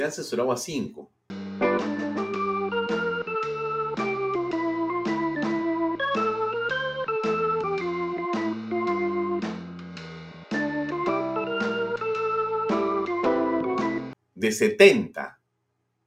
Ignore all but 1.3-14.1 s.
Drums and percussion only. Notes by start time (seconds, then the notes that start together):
1.78 snare, hi-hat pedal, ride
1.97 snare
2.15 snare
2.33 ride
2.88 snare, hi-hat pedal, ride
3.42 ride
3.97 snare, hi-hat pedal, ride
4.33 ride
4.51 ride
5.05 snare, hi-hat pedal, ride
5.42 snare, ride
6.14 snare, hi-hat pedal, ride
6.69 ride
7.23 snare, hi-hat pedal, ride
7.60 kick, ride
7.77 ride
8.33 snare, hi-hat pedal, ride
8.87 ride
9.42 snare, hi-hat pedal, ride
9.79 ride
9.97 ride
10.51 snare, hi-hat pedal, ride
10.89 ride
11.06 ride
11.60 snare, hi-hat pedal, ride
11.97 ride
12.14 ride
12.69 snare, hi-hat pedal, ride
13.06 ride
13.24 ride
13.60 kick
13.78 snare, hi-hat pedal, ride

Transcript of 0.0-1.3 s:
Te han censurado a cinco,